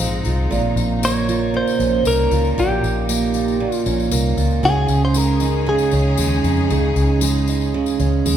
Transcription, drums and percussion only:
0.25 tambourine
0.52 tambourine
0.77 tambourine
1.03 tambourine
1.29 tambourine
1.67 tambourine
1.80 tambourine
2.05 tambourine
2.31 tambourine
2.45 tambourine
2.59 tambourine
2.84 tambourine
3.09 tambourine
3.34 tambourine
3.48 tambourine
3.72 tambourine
3.86 tambourine
4.00 tambourine
4.11 tambourine
4.38 tambourine
4.51 tambourine
4.64 tambourine
4.88 tambourine
5.14 tambourine
5.40 tambourine
5.78 tambourine
5.91 tambourine
6.17 tambourine
6.44 tambourine
6.57 tambourine
6.70 tambourine
6.96 tambourine
7.21 tambourine
7.47 tambourine
7.61 tambourine
7.86 tambourine
8.00 tambourine
8.26 tambourine

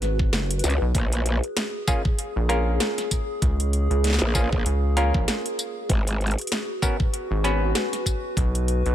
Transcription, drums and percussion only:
0.02 snare, closed hi-hat
0.19 kick
0.33 snare
0.51 closed hi-hat
0.59 closed hi-hat
0.64 closed hi-hat, tambourine
0.70 closed hi-hat
0.95 kick, closed hi-hat
1.12 closed hi-hat
1.26 closed hi-hat
1.44 closed hi-hat
1.57 snare, closed hi-hat
1.88 kick, tambourine
2.05 kick
2.19 closed hi-hat
2.50 snare, closed hi-hat
2.80 snare, closed hi-hat
2.98 snare, closed hi-hat
3.11 kick, closed hi-hat, tambourine
3.42 kick, closed hi-hat
3.60 closed hi-hat
3.73 closed hi-hat
3.91 closed hi-hat
4.04 snare, closed hi-hat
4.07 snare
4.10 snare
4.13 snare
4.19 snare
4.35 kick, tambourine
4.53 kick
4.66 closed hi-hat
4.97 snare, closed hi-hat
5.14 kick
5.28 snare, closed hi-hat
5.46 closed hi-hat
5.59 closed hi-hat, tambourine
5.89 kick, closed hi-hat
6.07 closed hi-hat
6.21 closed hi-hat
6.27 closed hi-hat
6.31 closed hi-hat
6.38 closed hi-hat
6.41 closed hi-hat
6.47 closed hi-hat
6.52 snare, closed hi-hat
6.82 kick, tambourine
7.00 kick
7.14 closed hi-hat
7.45 snare, closed hi-hat
7.75 snare, closed hi-hat
7.93 snare, closed hi-hat
8.06 kick, closed hi-hat, tambourine
8.37 kick, closed hi-hat
8.55 closed hi-hat
8.68 closed hi-hat
8.86 closed hi-hat

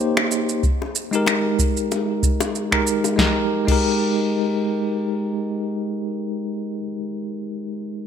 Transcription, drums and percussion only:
0.00 shaker
0.17 finger snap, high bongo
0.31 shaker
0.49 shaker
0.63 kick, shaker
0.82 high bongo
0.95 shaker
1.13 shaker
1.26 finger snap, high bongo, shaker
1.59 kick, shaker
1.77 shaker
1.92 high bongo, shaker
2.23 kick, shaker
2.40 high bongo, shaker
2.55 shaker
2.72 finger snap, kick
2.87 shaker
3.04 high bongo, shaker
3.18 kick, snare
3.68 kick, crash

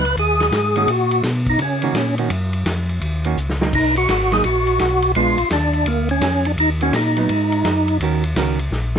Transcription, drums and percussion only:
0.05 ride
0.17 ride
0.40 snare, ride
0.52 snare, hi-hat pedal, ride
0.76 ride
0.88 ride
1.11 ride
1.23 snare, hi-hat pedal, ride
1.46 kick, ride
1.59 ride
1.82 ride
1.95 snare, hi-hat pedal, ride
2.18 ride
2.30 ride
2.53 ride
2.66 snare, hi-hat pedal, ride
2.89 ride
3.01 ride
3.24 ride
3.37 hi-hat pedal
3.49 snare
3.61 snare
3.73 kick, crash
3.96 ride
4.09 snare, hi-hat pedal, ride
4.32 snare, ride
4.44 ride
4.67 ride
4.79 snare, hi-hat pedal, ride
5.02 ride
5.15 ride
5.38 ride
5.50 snare, hi-hat pedal, ride
5.73 ride
5.86 ride
6.09 ride
6.21 snare, hi-hat pedal, ride
6.45 ride
6.58 ride
6.81 ride
6.93 snare, hi-hat pedal, ride
7.17 ride
7.29 ride
7.52 ride
7.65 snare, hi-hat pedal, ride
7.88 ride
8.01 ride
8.24 ride
8.36 snare, hi-hat pedal, ride
8.59 ride
8.72 snare
8.96 snare

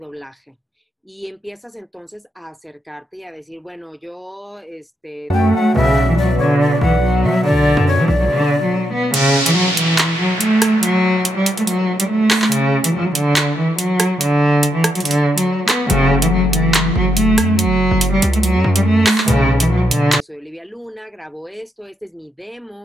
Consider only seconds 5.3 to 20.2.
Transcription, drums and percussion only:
9.14 closed hi-hat
9.46 closed hi-hat
9.77 closed hi-hat
9.98 clap, closed hi-hat
10.41 closed hi-hat
10.62 cross-stick, closed hi-hat
10.83 closed hi-hat
11.25 closed hi-hat
11.46 closed hi-hat
11.57 closed hi-hat
11.67 closed hi-hat
12.00 closed hi-hat
12.31 cross-stick, clap, open hi-hat
12.42 clap
12.52 closed hi-hat
12.84 closed hi-hat
13.15 closed hi-hat
13.36 clap, closed hi-hat
13.78 closed hi-hat
14.00 cross-stick, closed hi-hat
14.21 closed hi-hat
14.63 closed hi-hat
14.84 cross-stick, closed hi-hat
14.95 closed hi-hat
15.00 closed hi-hat
15.05 closed hi-hat
15.11 closed hi-hat
15.38 closed hi-hat
15.69 cross-stick, clap, closed hi-hat
15.90 closed hi-hat
16.22 closed hi-hat
16.53 closed hi-hat
16.74 clap, closed hi-hat
17.17 closed hi-hat
17.38 cross-stick, closed hi-hat
17.59 closed hi-hat
18.01 closed hi-hat
18.22 closed hi-hat
18.33 closed hi-hat
18.43 closed hi-hat
18.76 closed hi-hat
19.07 cross-stick, clap, open hi-hat
19.18 clap
19.28 closed hi-hat
19.60 closed hi-hat
19.91 closed hi-hat
20.12 clap, closed hi-hat

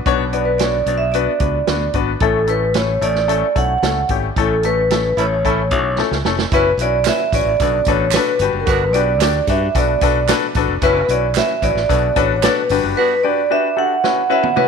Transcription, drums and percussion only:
0.06 kick, closed hi-hat
0.33 closed hi-hat
0.59 snare, closed hi-hat
0.86 closed hi-hat
1.14 closed hi-hat
1.40 kick, closed hi-hat
1.67 snare, closed hi-hat
1.94 kick, closed hi-hat
2.20 kick, closed hi-hat
2.47 closed hi-hat
2.74 snare, closed hi-hat
3.02 closed hi-hat
3.15 snare
3.29 closed hi-hat
3.56 kick, closed hi-hat
3.83 snare, closed hi-hat
4.09 kick, closed hi-hat
4.36 kick, closed hi-hat
4.63 closed hi-hat
4.91 snare, closed hi-hat
5.18 closed hi-hat
5.45 kick, closed hi-hat
5.71 kick, closed hi-hat
5.98 snare
6.12 snare
6.25 snare
6.39 snare
6.52 kick, closed hi-hat
6.79 closed hi-hat, tambourine
7.05 snare, clap, closed hi-hat, tambourine
7.32 kick, closed hi-hat, tambourine
7.60 kick, closed hi-hat, tambourine
7.85 kick, closed hi-hat, tambourine
8.11 snare, clap, closed hi-hat, tambourine
8.39 closed hi-hat, tambourine
8.67 kick, closed hi-hat, tambourine
8.94 closed hi-hat, tambourine
9.21 snare, clap, closed hi-hat, tambourine
9.47 kick, closed hi-hat, tambourine
9.75 kick, closed hi-hat, tambourine
10.01 kick, closed hi-hat, tambourine
10.29 snare, clap, closed hi-hat, tambourine
10.55 kick, closed hi-hat, tambourine
10.82 kick, closed hi-hat
11.09 closed hi-hat, tambourine
11.35 snare, clap, closed hi-hat, tambourine
11.62 kick, closed hi-hat, tambourine
11.77 snare
11.90 kick, closed hi-hat, tambourine
12.16 kick, closed hi-hat, tambourine
12.43 snare, clap, closed hi-hat, tambourine
12.69 open hi-hat, tambourine
14.04 snare
14.43 high tom
14.57 mid tom

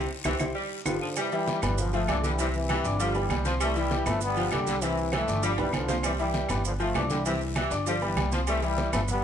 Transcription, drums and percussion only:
0.24 high conga, high timbale, long guiro, claves, maracas
0.40 high conga, high timbale, long guiro, claves, maracas
0.86 high conga, high timbale, long guiro, claves, maracas
1.16 high conga, low agogo, long guiro, claves, maracas
1.32 high conga, low agogo, maracas
1.47 high conga, low timbale, short guiro, maracas
1.62 high conga, low conga, low agogo, short guiro, claves, maracas
1.78 high conga, low conga, long guiro, maracas
1.93 high conga, low agogo, maracas
2.08 high conga, low timbale, low agogo, short guiro, claves, maracas
2.23 high conga, short guiro, maracas
2.39 high conga, low agogo, long guiro, maracas
2.54 high conga, maracas
2.69 high conga, low timbale, low agogo, short guiro, claves, maracas
2.84 high conga, short guiro, maracas
3.00 high conga, low agogo, long guiro, maracas
3.15 high conga, low agogo, maracas
3.30 high conga, low timbale, low agogo, short guiro, claves, maracas
3.45 high conga, short guiro, maracas
3.60 low agogo, long guiro, claves, maracas
3.76 high conga, low agogo, maracas
3.91 high conga, low timbale, short guiro, maracas
4.06 high conga, low conga, low agogo, short guiro, claves, maracas
4.21 high conga, long guiro, maracas
4.36 high conga, low agogo, maracas
4.52 high conga, low timbale, low agogo, short guiro, claves, maracas
4.67 high conga, short guiro, maracas
4.82 high conga, low agogo, long guiro, maracas
4.98 high conga, maracas
5.12 high conga, low timbale, low agogo, short guiro, claves, maracas
5.28 short guiro, maracas
5.43 high conga, low agogo, long guiro, maracas
5.58 high conga, high timbale, low agogo, maracas
5.73 high conga, high timbale, low agogo, short guiro, claves, maracas
5.88 high conga, low timbale, short guiro, maracas
6.03 high conga, low agogo, long guiro, claves, maracas
6.19 high conga, low agogo, maracas
6.34 high conga, low timbale, short guiro, maracas
6.49 high conga, low conga, low agogo, short guiro, claves, maracas
6.64 high conga, long guiro, maracas
6.80 high conga, low agogo, maracas
6.94 low timbale, low agogo, short guiro, claves, maracas
7.10 high conga, short guiro, maracas
7.25 low agogo, long guiro, maracas
7.41 high conga, maracas
7.56 high conga, low timbale, low agogo, short guiro, claves, maracas
7.71 high conga, short guiro, maracas
7.86 high conga, low agogo, long guiro, maracas
8.02 high conga, low agogo, maracas
8.17 high conga, low timbale, low agogo, short guiro, claves, maracas
8.32 high conga, short guiro, maracas
8.47 high conga, low agogo, long guiro, claves, maracas
8.63 high conga, low agogo, maracas
8.78 high conga, low timbale, short guiro, maracas
8.93 high conga, low conga, low agogo, short guiro, claves, maracas
9.08 high conga, low conga, long guiro, maracas

